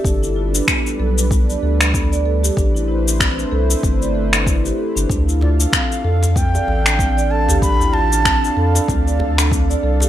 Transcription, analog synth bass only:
X:1
M:4/4
L:1/16
Q:"Swing 16ths" 1/4=95
K:Ddor
V:1 name="Analog synth bass" clef=bass
G,,,4 z2 B,,,4 D,,6 | A,,,6 C,, z G,,,6 z G,,, | D,,4 z2 F,,4 A,,,6- | A,,,6 F,, z D,,6 C,, z |]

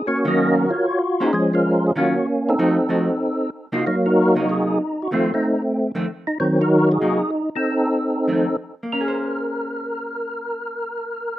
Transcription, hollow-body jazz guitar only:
X:1
M:4/4
L:1/8
Q:"Swing" 1/4=190
K:Bbm
V:1 name="Hollow-body jazz guitar"
z [E,G,D]3 z3 [B,DAc] | z4 [E,G,DF] z3 | [F,=A,EG] z [F,A,EG] z4 [C,B,EG] | z3 [C,G,B,E]3 z2 |
[F,,E,=A,C] z4 [F,,E,A,C] z2 | z4 [C,G,B,E] z3 | z4 [F,,E,=A,C] z3 | [B,DAc]8- |
[B,DAc]8 |]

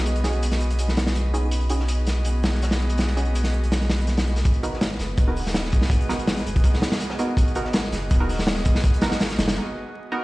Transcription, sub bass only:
X:1
M:4/4
L:1/8
Q:1/4=164
K:G#m
V:1 name="Sub bass" clef=bass
B,,,8- | B,,,8- | B,,,8 | G,,,3 F,,, D,,,3 G,,, |
G,,,3 F,,, z4 | G,,,3 F,,, D,,,3 G,,, | G,,,3 F,,, z4 |]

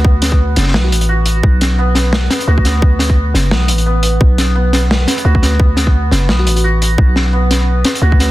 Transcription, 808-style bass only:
X:1
M:4/4
L:1/8
Q:"Swing 16ths" 1/4=173
K:Bm
V:1 name="808-style bass" clef=bass
D,,3 F,,, B,,, A,,,3 | B,,,4- B,,, z D,,2- | D,,3 F,,, B,,, A,,,3 | B,,,4- B,,, z D,,2- |
D,,3 F,,, B,,, A,,,3 | B,,,4- B,,, z D,,2 |]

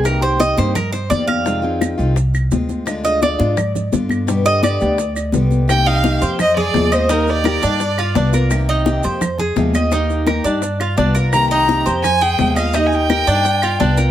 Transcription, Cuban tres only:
X:1
M:4/4
L:1/8
Q:1/4=170
K:Cm
V:1 name="Cuban tres"
B c e c B c d f- | f4 z4 | z e d3 z3 | z e d3 z3 |
z E2 c2 A2 e | E2 B D2 F D B- | B E2 c2 A2 e | E2 B D2 F D B- |
B E2 c2 A2 e | E2 B D2 F D B |]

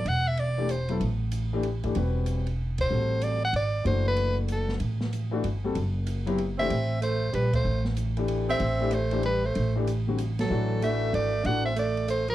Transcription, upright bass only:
X:1
M:3/4
L:1/8
Q:"Swing" 1/4=190
K:Ador
V:1 name="Upright bass" clef=bass
E,,,6 | A,,,4- A,,, ^G,,, | E,,,6 | A,,,4 ^G,,,2 |
F,,,6 | A,,,4 G,,,2 | F,,,6 | A,,,4 _B,,,2 |
A,,,6 | A,,,6 | A,,,6 | A,,,4 ^G,,,2 |
A,,,6 |]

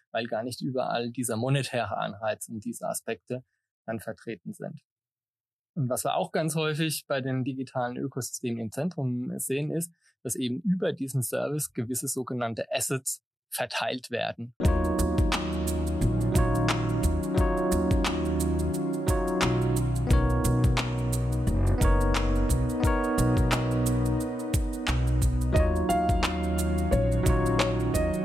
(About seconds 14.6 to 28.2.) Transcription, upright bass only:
X:1
M:4/4
L:1/8
Q:"Swing 16ths" 1/4=88
K:Ebm
V:1 name="Upright bass" clef=bass
E,, E,,3 B,,, B,,,2 E,, | z E,,3 z2 C,,2 | =B,,, B,,,3 ^F,,, F,,,2 B,,, | z =B,,,3 z2 B,,,2 |
E,, E,,3 B,,, B,,,2 E,, |]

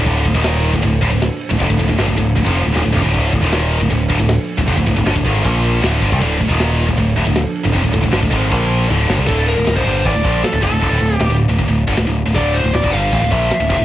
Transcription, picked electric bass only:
X:1
M:4/4
L:1/16
Q:1/4=156
K:Dm
V:1 name="Picked electric bass" clef=bass
D,,,2 D,,, _E,,,4 D,,, D,,,2 D,,, D,,,2 z2 D,,, | F,,, D,,, D,,, D,,, G,,, D,,, D,,,2 D,,, F,,,2 D,,, _E,,, D,,, F,,, D,,, | D,,,2 D,,, _E,,,4 D,,, D,,,2 D,,, D,,,2 z2 D,,, | F,,, D,,, D,,, D,,, G,,, D,,, ^G,,,2 B,,,4 D,,,2 =G,,, C,, |
D,,,2 D,,, _E,,,4 D,,, D,,,2 D,,, D,,,2 z2 D,,, | F,,, D,,, D,,, D,,, G,,, D,,, ^G,,,2 B,,,4 D,,,2 =G,,, C,, | D,,,3 D,,, D,,, _E,,, G,,,2 A,,, D,,, B,,,2 z D,,, F,,, D,,, | _E,,, D,,, D,,,2 D,,, D,,,2 D,,, D,,, D,,,2 G,,, D,,, D,,,2 D,,, |
D,,,3 D,,, D,,, _E,,, G,,,2 A,,, D,,, B,,,2 z D,,, F,,, D,,, |]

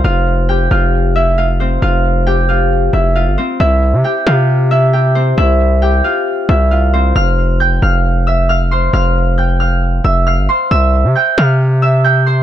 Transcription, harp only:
X:1
M:4/4
L:1/8
Q:1/4=135
K:Cphr
V:1 name="Harp"
[Ff]2 [Gg] [Ff]2 [=E=e] [Ff] [Cc] | [Ff]2 [Gg] [Ff]2 [=E=e] [Ff] [Cc] | [=E=e]2 [Gg] [Ff]2 [Ee] [Gg] [Cc] | [=E=e]2 [Gg] [Ff]2 [Ee] [Ff] [Cc] |
[ff']2 [gg'] [ff']2 [=e=e'] [ff'] [cc'] | [ff']2 [gg'] [ff']2 [=e=e'] [ff'] [cc'] | [=e=e']2 [gg'] [ff']2 [ee'] [gg'] [cc'] |]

